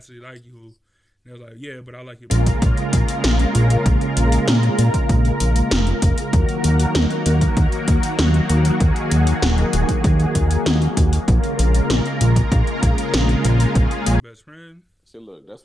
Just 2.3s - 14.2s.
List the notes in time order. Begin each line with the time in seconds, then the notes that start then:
Already playing: C#3 G#3 A#3 F4 A#4
2.31 A#1, closed hi-hat
2.46 kick, closed hi-hat
2.62 A#1, kick, closed hi-hat
2.77 closed hi-hat
2.93 A#1, kick, closed hi-hat
3.08 closed hi-hat
3.24 A#1, snare, closed hi-hat
3.39 closed hi-hat
3.55 A#1, closed hi-hat
3.70 closed hi-hat
3.86 A#1, kick, closed hi-hat
4.01 closed hi-hat
4.17 A#1, closed hi-hat
4.32 closed hi-hat
4.48 A#2, snare, closed hi-hat
4.63 closed hi-hat
4.78 A#2, closed hi-hat
4.94 kick, closed hi-hat
5.09 A#1, kick, closed hi-hat
5.25 closed hi-hat
5.40 A#1, closed hi-hat
5.56 closed hi-hat
5.71 F1, snare, closed hi-hat
5.87 closed hi-hat
6.02 F1, kick, closed hi-hat
6.18 closed hi-hat
6.33 D#2 D#3 F#3 F#4, kick, closed hi-hat
6.49 closed hi-hat
6.64 D#2, closed hi-hat
6.80 closed hi-hat
6.95 D#2, snare, closed hi-hat
7.10 closed hi-hat
7.26 D#2, closed hi-hat
7.41 kick, closed hi-hat
7.57 D#2, kick, closed hi-hat
7.72 closed hi-hat
7.88 D#2, kick, closed hi-hat
8.03 closed hi-hat
8.19 D#2, snare, closed hi-hat
8.34 closed hi-hat
8.49 D#2, closed hi-hat
8.65 closed hi-hat
8.80 D#2 G#4, kick, closed hi-hat
8.96 closed hi-hat
9.11 D#2, closed hi-hat
9.27 closed hi-hat
9.42 D#1, snare, closed hi-hat
9.58 closed hi-hat
9.73 D#1, closed hi-hat
9.89 kick, closed hi-hat
10.04 D#2, kick, closed hi-hat
10.20 closed hi-hat
10.35 D#2, kick, closed hi-hat
10.51 closed hi-hat
10.66 D#2, snare, closed hi-hat
10.82 closed hi-hat
10.97 D#2, kick, closed hi-hat
11.13 closed hi-hat
11.28 A#1 C#3 G#3 F4 A#4, kick, closed hi-hat
11.44 closed hi-hat
11.59 A#1, closed hi-hat
11.75 closed hi-hat
11.90 A#1, snare, closed hi-hat
12.05 closed hi-hat
12.21 A#1, closed hi-hat
12.36 kick, closed hi-hat
12.52 A#1, kick, closed hi-hat
12.67 closed hi-hat
12.83 A#1, kick, closed hi-hat
12.98 closed hi-hat
13.14 A#1, snare, closed hi-hat
13.29 closed hi-hat
13.45 A#1, closed hi-hat
13.60 closed hi-hat
13.75 A#1 G#4, kick, closed hi-hat
13.91 closed hi-hat
14.06 A#1, closed hi-hat